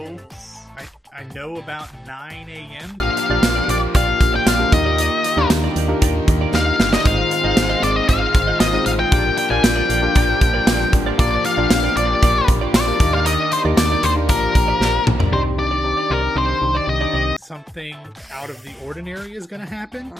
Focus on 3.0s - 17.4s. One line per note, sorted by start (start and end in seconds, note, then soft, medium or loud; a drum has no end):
3.00 3.17 A#2 medium
3.00 3.18 F3 medium
3.00 4.69 F3 medium
3.00 3.15 A#3 medium
3.00 3.20 A#3 medium
3.00 4.69 A#3 medium
3.00 3.21 D4 medium
3.00 3.21 F4 medium
3.00 7.02 F4 medium
3.00 3.21 G4 medium
3.00 7.02 G4 medium
3.00 3.21 A#4 medium
3.00 3.70 F5 loud
3.00 muted clean electric guitar stroke soft
3.16 3.42 F3 soft
3.16 3.42 A#3 medium
3.16 muted clean electric guitar stroke soft
3.16 closed hi-hat medium
3.29 3.39 A#1 loud
3.29 4.08 A#3 medium
3.29 4.08 D4 medium
3.29 4.09 F4 medium
3.29 3.42 F4 soft
3.29 4.09 G4 medium
3.29 3.43 G4 medium
3.29 4.09 A#4 medium
3.29 3.43 D5 medium
3.42 3.61 A#1 loud
3.42 3.92 A#2 medium
3.42 3.94 F3 medium
3.42 3.96 A#3 medium
3.42 snare loud
3.42 closed hi-hat medium
3.42 tambourine medium
3.56 3.67 F4 medium
3.56 3.68 G4 medium
3.56 3.69 D5 medium
3.68 3.87 A#1 loud
3.68 3.85 F4 medium
3.68 3.82 G4 medium
3.68 3.80 D5 medium
3.68 3.77 D5 medium
3.68 closed hi-hat medium
3.82 muted clean electric guitar stroke medium
3.93 4.14 A#1 loud
3.93 4.72 A#2 medium
3.93 4.73 F3 medium
3.93 4.72 A#3 medium
3.93 4.11 F4 medium
3.93 4.08 G4 medium
3.93 4.06 D5 loud
3.93 4.32 F5 medium
3.93 kick loud
3.93 closed hi-hat medium
4.08 muted clean electric guitar stroke medium
4.20 4.39 A#1 medium
4.20 muted clean electric guitar stroke soft
4.20 kick medium
4.20 closed hi-hat medium
4.34 4.46 F4 soft
4.34 4.46 G4 medium
4.34 4.47 D5 medium
4.34 4.48 G5 loud
4.46 4.65 A#1 medium
4.46 4.63 F4 medium
4.46 4.60 G4 medium
4.46 4.59 D5 loud
4.46 4.73 F5 loud
4.46 snare loud
4.46 closed hi-hat loud
4.46 tambourine medium
4.58 4.70 A#3 medium
4.58 4.72 D4 medium
4.58 4.72 F4 medium
4.58 4.71 G4 medium
4.58 4.72 A#4 medium
4.58 muted clean electric guitar stroke medium
4.71 5.10 D#2 loud
4.71 9.08 D#3 medium
4.71 5.49 D#3 medium
4.71 5.24 A#3 medium
4.71 7.03 A#3 medium
4.71 5.24 A#3 medium
4.71 5.23 D#4 medium
4.71 5.24 D#4 medium
4.71 5.24 G4 medium
4.71 5.24 A#4 medium
4.71 5.47 D#5 medium
4.71 muted clean electric guitar stroke soft
4.71 kick loud
4.71 closed hi-hat medium
4.86 4.97 D#4 medium
4.86 4.98 G4 medium
4.86 4.99 D5 medium
4.98 5.15 D#4 medium
4.98 5.12 G4 medium
4.98 5.11 D5 medium
4.98 closed hi-hat loud
5.12 muted clean electric guitar stroke soft
5.23 5.50 A#3 soft
5.23 5.50 D#4 medium
5.23 muted clean electric guitar stroke soft
5.23 closed hi-hat medium
5.36 5.46 D#2 loud
5.36 5.76 A#3 medium
5.36 5.76 D4 medium
5.36 5.76 D#4 medium
5.36 5.50 D#4 soft
5.36 5.77 G4 medium
5.36 5.51 G4 medium
5.36 5.77 A#4 loud
5.36 5.50 D5 medium
5.49 5.69 D#2 loud
5.49 6.00 D#3 medium
5.49 6.02 A#3 medium
5.49 6.05 D#4 medium
5.49 snare loud
5.49 closed hi-hat loud
5.49 tambourine medium
5.64 5.75 D#4 medium
5.64 5.76 G4 medium
5.64 5.76 D5 medium
5.76 5.95 D#2 loud
5.76 5.93 D#4 medium
5.76 5.89 G4 medium
5.76 5.88 D5 medium
5.76 closed hi-hat medium
5.88 6.67 A#3 medium
5.88 6.67 D4 medium
5.88 6.67 D#4 medium
5.88 6.67 G4 medium
5.88 6.68 A#4 loud
5.88 muted clean electric guitar stroke medium
6.00 6.21 D#2 loud
6.00 7.06 D#3 medium
6.00 7.06 A#3 medium
6.00 6.18 D#4 medium
6.00 6.15 G4 medium
6.00 6.14 D5 medium
6.00 kick loud
6.00 closed hi-hat loud
6.05 9.16 D#4 loud
6.15 muted clean electric guitar stroke medium
6.28 6.47 D#2 loud
6.28 muted clean electric guitar stroke soft
6.28 kick loud
6.28 closed hi-hat medium
6.41 6.52 D#4 soft
6.41 6.54 G4 medium
6.41 6.54 D5 medium
6.53 6.72 D#2 loud
6.53 6.70 D#4 medium
6.53 6.67 G4 medium
6.53 6.66 D5 loud
6.53 6.93 F5 medium
6.53 snare medium
6.67 muted clean electric guitar stroke medium
6.80 6.98 G1 medium
6.80 muted clean electric guitar stroke soft
6.80 snare medium
6.93 7.05 D#4 medium
6.93 7.06 G4 medium
6.93 7.05 D5 medium
6.93 7.07 D#5 medium
6.93 snare loud
7.04 7.24 G#1 loud
7.04 7.55 G#2 medium
7.04 7.57 D#3 medium
7.04 9.10 G#3 medium
7.04 7.58 G#3 medium
7.04 7.34 C4 medium
7.04 9.10 C4 medium
7.04 7.34 D#4 medium
7.04 7.35 F4 medium
7.04 7.22 F4 medium
7.04 9.10 F4 medium
7.04 7.35 G#4 medium
7.04 7.35 C5 medium
7.04 7.18 C5 medium
7.04 7.17 D#5 medium
7.04 7.83 F5 loud
7.04 kick loud
7.04 closed hi-hat medium
7.18 muted clean electric guitar stroke medium
7.31 muted clean electric guitar stroke soft
7.31 closed hi-hat medium
7.43 7.54 G#1 loud
7.43 8.22 C4 medium
7.43 8.22 D#4 medium
7.43 8.22 F4 medium
7.43 7.56 F4 soft
7.43 8.23 G#4 medium
7.43 8.23 C5 medium
7.43 7.57 C5 medium
7.43 7.57 D#5 medium
7.56 7.76 G#1 loud
7.56 8.07 G#2 medium
7.56 8.09 D#3 medium
7.56 8.10 G#3 medium
7.56 muted clean electric guitar stroke soft
7.56 snare loud
7.56 closed hi-hat loud
7.56 tambourine medium
7.69 7.82 F4 medium
7.69 7.82 C5 medium
7.69 7.83 D#5 medium
7.83 8.01 G#1 loud
7.83 7.99 F4 medium
7.83 7.96 C5 medium
7.83 7.96 D5 medium
7.83 7.95 D#5 medium
7.83 closed hi-hat medium
7.96 8.08 D#5 medium
7.96 muted clean electric guitar stroke soft
8.08 8.28 G#1 loud
8.08 9.11 G#2 medium
8.08 9.13 D#3 medium
8.08 8.25 F4 medium
8.08 8.22 C5 medium
8.08 8.20 D#5 medium
8.08 8.57 F5 medium
8.08 kick medium
8.08 closed hi-hat loud
8.13 9.14 G#3 medium
8.21 muted clean electric guitar stroke soft
8.34 8.53 G#1 medium
8.34 muted clean electric guitar stroke soft
8.34 kick loud
8.34 closed hi-hat medium
8.47 8.59 F4 medium
8.47 8.60 C5 medium
8.47 8.60 D#5 medium
8.60 8.79 G#1 medium
8.60 8.77 F4 medium
8.60 8.73 C5 medium
8.60 8.86 D#5 medium
8.60 8.72 D#5 medium
8.60 snare loud
8.60 closed hi-hat loud
8.60 tambourine medium
8.73 9.03 C4 medium
8.73 9.03 D#4 medium
8.73 9.03 F4 medium
8.73 9.03 G#4 medium
8.73 9.03 C5 medium
8.73 muted clean electric guitar stroke medium
8.86 9.05 A1 medium
8.86 8.91 F5 loud
8.86 muted clean electric guitar stroke soft
8.86 closed hi-hat medium
8.99 9.11 F4 medium
8.99 9.12 C5 medium
8.99 9.12 D#5 medium
8.99 9.37 G5 loud
9.11 9.31 A#1 loud
9.11 9.38 G2 medium
9.11 9.39 D3 medium
9.11 12.96 F3 medium
9.11 9.36 G3 medium
9.11 9.41 A#3 medium
9.11 14.25 A#3 medium
9.11 9.42 D4 medium
9.11 12.96 D4 medium
9.11 9.42 F4 medium
9.11 9.29 F4 medium
9.11 11.17 G4 loud
9.11 9.42 G4 medium
9.11 9.42 A#4 medium
9.11 9.25 A#4 medium
9.11 9.24 D5 loud
9.11 kick loud
9.11 closed hi-hat medium
9.25 muted clean electric guitar stroke soft
9.37 9.63 D3 soft
9.37 9.64 G3 medium
9.37 9.50 G5 loud
9.37 muted clean electric guitar stroke soft
9.37 closed hi-hat medium
9.50 9.60 A#1 loud
9.50 9.90 A#3 medium
9.50 9.90 D4 medium
9.50 9.90 F4 medium
9.50 9.62 F4 medium
9.50 9.90 G4 medium
9.50 9.91 A#4 medium
9.50 9.63 A#4 medium
9.50 9.63 D5 medium
9.50 9.63 G#5 loud
9.63 9.82 A#1 loud
9.63 10.13 G2 medium
9.63 10.17 D3 medium
9.63 10.19 G3 medium
9.63 10.93 G5 loud
9.63 snare loud
9.63 closed hi-hat loud
9.63 tambourine medium
9.76 9.88 F4 medium
9.76 9.89 A#4 medium
9.76 9.89 D5 medium
9.89 10.08 A#1 loud
9.89 10.06 F4 medium
9.89 10.03 A#4 medium
9.89 10.01 D5 medium
9.89 closed hi-hat medium
10.02 10.81 A#3 medium
10.02 10.81 D4 medium
10.02 10.81 F4 medium
10.02 10.81 G4 medium
10.02 10.81 A#4 medium
10.02 muted clean electric guitar stroke soft
10.14 10.34 A#1 loud
10.14 11.18 G2 medium
10.14 11.19 D3 medium
10.14 10.32 F4 medium
10.14 10.29 A#4 medium
10.14 10.28 D5 medium
10.14 kick medium
10.14 closed hi-hat loud
10.19 11.20 G3 medium
10.29 muted clean electric guitar stroke soft
10.41 10.60 A#1 loud
10.41 muted clean electric guitar stroke medium
10.41 kick medium
10.41 closed hi-hat medium
10.54 10.66 F4 medium
10.54 10.67 A#4 medium
10.54 10.67 D5 medium
10.67 10.86 A#1 loud
10.67 10.84 F4 medium
10.67 10.80 A#4 loud
10.67 10.79 D5 loud
10.67 snare loud
10.67 closed hi-hat loud
10.67 tambourine medium
10.80 muted clean electric guitar stroke medium
10.93 11.12 A1 medium
10.93 muted clean electric guitar stroke soft
10.93 kick medium
10.93 closed hi-hat medium
11.06 11.18 F4 medium
11.06 11.20 A#4 medium
11.06 11.19 D5 medium
11.18 11.38 A#1 loud
11.18 11.45 A#2 medium
11.18 11.45 F3 medium
11.18 11.48 A#3 medium
11.18 11.42 A#3 loud
11.18 11.48 D4 medium
11.18 11.48 F4 medium
11.18 11.36 F4 medium
11.18 11.48 G4 medium
11.18 12.98 G4 medium
11.18 11.32 G4 medium
11.18 11.49 A#4 medium
11.18 11.45 D5 loud
11.18 11.31 D5 loud
11.18 kick loud
11.18 closed hi-hat medium
11.33 muted clean electric guitar stroke soft
11.44 11.70 F3 soft
11.44 11.70 A#3 soft
11.44 11.97 F5 loud
11.44 muted clean electric guitar stroke soft
11.44 closed hi-hat medium
11.57 11.67 A#1 loud
11.57 12.36 A#3 medium
11.57 12.36 D4 medium
11.57 12.36 F4 medium
11.57 11.70 F4 medium
11.57 12.37 G4 medium
11.57 11.71 G4 medium
11.57 12.37 A#4 medium
11.57 11.71 D5 medium
11.69 11.89 A#1 loud
11.69 12.20 A#2 medium
11.69 12.21 F3 medium
11.69 12.23 A#3 medium
11.69 snare loud
11.69 closed hi-hat medium
11.69 tambourine medium
11.84 11.96 F4 medium
11.84 11.97 G4 medium
11.84 11.97 D5 medium
11.96 12.15 A#1 medium
11.96 12.13 F4 medium
11.96 12.10 G4 medium
11.96 12.45 D5 medium
11.96 12.09 D5 medium
11.96 closed hi-hat medium
12.10 muted clean electric guitar stroke soft
12.21 12.41 A#1 loud
12.21 13.00 A#2 medium
12.21 13.00 F3 medium
12.21 13.01 A#3 medium
12.21 12.39 F4 medium
12.21 12.36 G4 medium
12.21 12.35 D5 medium
12.21 kick loud
12.21 closed hi-hat loud
12.36 muted clean electric guitar stroke medium
12.48 12.67 A#1 medium
12.48 muted clean electric guitar stroke soft
12.48 kick loud
12.48 closed hi-hat medium
12.61 12.73 F4 medium
12.61 12.74 G4 medium
12.61 12.74 D5 medium
12.74 12.93 A#1 medium
12.74 12.90 F4 medium
12.74 12.87 G4 medium
12.74 12.86 D5 loud
12.74 13.11 D5 medium
12.74 snare loud
12.74 closed hi-hat loud
12.74 tambourine medium
12.86 12.98 A#3 medium
12.86 12.98 D4 medium
12.86 13.00 F4 medium
12.86 12.99 G4 medium
12.86 12.99 A#4 medium
12.86 muted clean electric guitar stroke medium
12.99 13.37 D#2 loud
12.99 14.28 D#3 medium
12.99 13.53 D#3 medium
12.99 13.51 A#3 medium
12.99 13.52 A#3 medium
12.99 13.52 D4 medium
12.99 13.52 D#4 medium
12.99 13.50 D#4 medium
12.99 13.52 G4 medium
12.99 15.31 G4 medium
12.99 13.52 A#4 medium
12.99 15.30 D5 medium
12.99 muted clean electric guitar stroke soft
12.99 kick loud
12.99 closed hi-hat medium
13.13 13.25 D#4 soft
13.13 13.26 G4 medium
13.13 13.26 D5 medium
13.13 13.26 F5 loud
13.26 13.43 D#4 medium
13.26 13.39 G4 medium
13.26 13.38 D5 medium
13.26 13.51 D#5 loud
13.26 closed hi-hat loud
13.39 muted clean electric guitar stroke soft
13.51 13.77 A#3 soft
13.51 13.77 D#4 medium
13.51 13.60 C5 loud
13.51 muted clean electric guitar stroke soft
13.51 closed hi-hat medium
13.64 13.74 D#2 loud
13.64 14.04 A#3 medium
13.64 14.04 D4 medium
13.64 14.04 D#4 medium
13.64 13.77 D#4 medium
13.64 14.04 G4 medium
13.64 13.78 G4 medium
13.64 14.04 A#4 medium
13.64 13.78 D5 medium
13.76 13.96 D#2 loud
13.76 14.29 D#3 medium
13.76 14.30 A#3 medium
13.76 14.30 D#4 medium
13.76 14.04 D5 loud
13.76 muted clean electric guitar stroke soft
13.76 snare loud
13.76 closed hi-hat loud
13.76 tambourine medium
13.92 14.03 D#4 soft
13.92 14.04 G4 medium
13.92 14.04 D5 medium
14.03 14.31 D#2 loud
14.03 14.20 D#4 medium
14.03 14.17 G4 medium
14.03 14.11 C5 medium
14.03 14.16 D5 medium
14.03 closed hi-hat medium
14.16 14.27 A#3 medium
14.16 14.28 D4 medium
14.16 14.29 D#4 medium
14.16 14.28 G4 medium
14.16 14.28 A#4 medium
14.16 muted clean electric guitar stroke soft
14.28 14.48 A#1 loud
14.28 15.32 A#2 medium
14.28 15.32 F3 medium
14.28 15.34 F3 medium
14.28 15.12 A#3 medium
14.28 15.32 A#3 medium
14.28 15.12 D4 medium
14.28 15.12 F4 medium
14.28 14.46 G4 medium
14.28 15.12 G4 medium
14.28 15.12 A#4 medium
14.28 15.03 A#4 medium
14.28 14.43 A#4 medium
14.28 14.42 D5 medium
14.28 kick medium
14.28 closed hi-hat loud
14.33 15.35 A#3 medium
14.43 muted clean electric guitar stroke soft
14.55 14.74 A#1 loud
14.55 muted clean electric guitar stroke soft
14.55 kick medium
14.55 closed hi-hat medium
14.68 14.79 G4 medium
14.68 14.80 A#4 medium
14.68 14.81 D5 medium
14.80 14.99 A#1 loud
14.80 14.97 G4 medium
14.80 14.94 A#4 medium
14.80 14.92 D5 medium
14.80 snare medium
14.94 muted clean electric guitar stroke medium
15.07 15.26 B1 medium
15.07 muted clean electric guitar stroke soft
15.07 mid tom loud
15.19 15.33 G4 medium
15.19 15.33 A#4 medium
15.19 15.33 D5 medium
15.19 floor tom medium
15.32 15.94 C2 loud
15.32 17.37 D#3 medium
15.32 15.52 C4 medium
15.32 17.37 C4 medium
15.32 15.52 D4 medium
15.32 15.52 D#4 medium
15.32 15.49 D#4 medium
15.32 17.37 G4 medium
15.32 15.53 G4 medium
15.32 15.46 G4 medium
15.32 15.40 C5 medium
15.32 15.44 D5 medium
15.46 muted clean electric guitar stroke soft
15.58 15.78 C4 medium
15.58 15.78 D4 medium
15.58 15.78 D#4 medium
15.58 15.78 G4 medium
15.58 16.12 D5 medium
15.58 muted clean electric guitar stroke soft
15.71 15.83 D#4 soft
15.71 15.84 G4 medium
15.71 15.84 D5 medium
15.84 16.23 C4 medium
15.84 16.23 D4 medium
15.84 16.24 D#4 medium
15.84 16.24 G4 medium
15.84 muted clean electric guitar stroke soft
15.97 16.09 D#4 soft
15.97 16.09 G4 medium
15.97 16.10 D5 medium
16.10 16.29 C2 medium
16.10 16.26 D#4 medium
16.10 16.23 G4 medium
16.10 16.37 A#4 medium
16.10 16.21 D5 medium
16.23 muted clean electric guitar stroke soft
16.35 16.54 C2 loud
16.35 16.55 C4 medium
16.35 16.55 D4 medium
16.35 16.56 D#4 medium
16.35 16.52 D#4 medium
16.35 16.56 G4 medium
16.35 16.49 G4 medium
16.35 16.77 C5 medium
16.35 16.48 D5 medium
16.49 muted clean electric guitar stroke medium
16.62 16.81 C2 medium
16.62 16.91 C4 medium
16.62 16.91 D4 medium
16.62 16.92 D#4 medium
16.62 16.92 G4 medium
16.62 muted clean electric guitar stroke soft
16.75 16.87 D#4 soft
16.75 16.87 G4 medium
16.75 16.88 D5 medium
16.75 16.89 D5 medium
16.88 17.06 C2 loud
16.88 17.37 D#5 medium
16.88 muted clean electric guitar stroke soft
17.00 17.30 C4 medium
17.00 17.30 D4 medium
17.00 17.31 D#4 medium
17.00 17.12 D#4 soft
17.00 17.13 G4 medium
17.00 17.31 G4 medium
17.00 17.14 D5 medium
17.13 17.32 C2 loud
17.13 17.30 D#4 medium
17.13 17.27 G4 medium
17.13 17.26 D5 medium
17.27 muted clean electric guitar stroke soft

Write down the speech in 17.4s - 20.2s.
something out of the ordinary is going to happen.